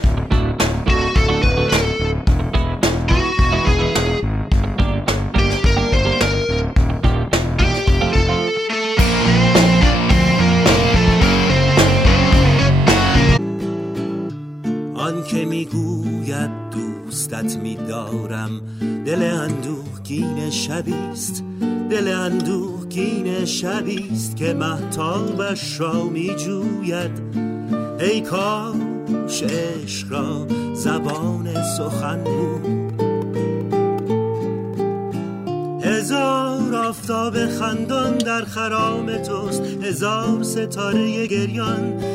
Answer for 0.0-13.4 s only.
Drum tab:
CC |----------------|----------------|----------------|----------------|
HH |o---o---o-------|o-------o-------|o-------o-------|o---o---o-------|
SD |----o-------o---|----o-------o---|----o--o----o---|----o--o--------|
BD |o-o---o-o-o-----|o-o---o-o-o-----|o-o---o-o-o-----|o-o---o-o-o-----|

CC |x---------------|----------------|
HH |----o---o---o---|o---o---o---o---|
SD |----o-------o---|----o-------o---|
BD |o-----o-o-----oo|o-----o-o-----oo|